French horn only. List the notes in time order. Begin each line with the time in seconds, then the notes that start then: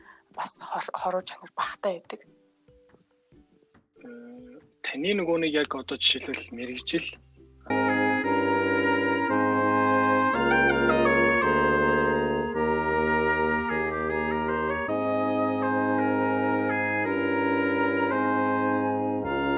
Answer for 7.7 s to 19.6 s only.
Already playing: C4
8.24 C#4
8.59 C#4
9.28 C4
9.63 C4
10.33 A#3
10.70 A#3
11.42 A#3
11.80 A#3
12.55 A#3
12.94 A#3
14.10 A#3
14.88 C4
17.07 C#4
18.12 C4
19.25 C#4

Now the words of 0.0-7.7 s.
бас хоруу чанар багтаа байдаг. Таны нөгөө нэг яг одоо жишээлбэл мэрэгжил